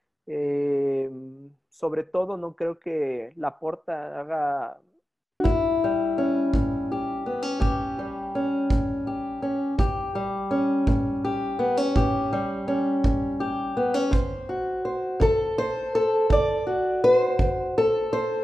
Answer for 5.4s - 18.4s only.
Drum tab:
BD |o--o--o--o--|o--o--o--o--|o--o--o--o--|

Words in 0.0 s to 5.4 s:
eh, sobre todo, no creo que la porta haga,